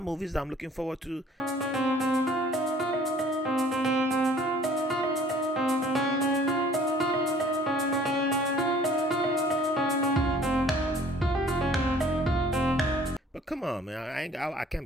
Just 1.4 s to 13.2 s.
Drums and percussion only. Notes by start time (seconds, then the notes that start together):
1.48 shaker
1.61 shaker
1.74 shaker
2.01 shaker
2.14 shaker
2.27 shaker
2.54 shaker
2.67 shaker
2.80 shaker
3.06 shaker
3.19 shaker
3.32 shaker
3.59 shaker
3.72 shaker
3.85 shaker
4.11 shaker
4.25 shaker
4.38 shaker
4.64 shaker
4.77 shaker
4.90 shaker
5.16 shaker
5.30 shaker
5.43 shaker
5.69 shaker
5.82 shaker
5.95 shaker
6.22 shaker
6.35 shaker
6.48 shaker
6.74 shaker
6.87 shaker
7.01 shaker
7.27 shaker
7.40 shaker
7.53 shaker
7.80 shaker
7.93 shaker
8.06 shaker
8.32 shaker
8.46 shaker
8.59 shaker
8.85 shaker
8.98 shaker
9.12 shaker
9.38 shaker
9.51 shaker
9.64 shaker
9.90 shaker
10.04 shaker
10.16 kick
10.43 shaker
10.69 finger snap, kick
10.95 shaker
11.21 kick
11.48 shaker
11.74 finger snap, kick
12.01 shaker
12.26 kick
12.53 shaker
12.79 finger snap, kick
13.06 shaker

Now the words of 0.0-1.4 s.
movies that I'm looking forward to,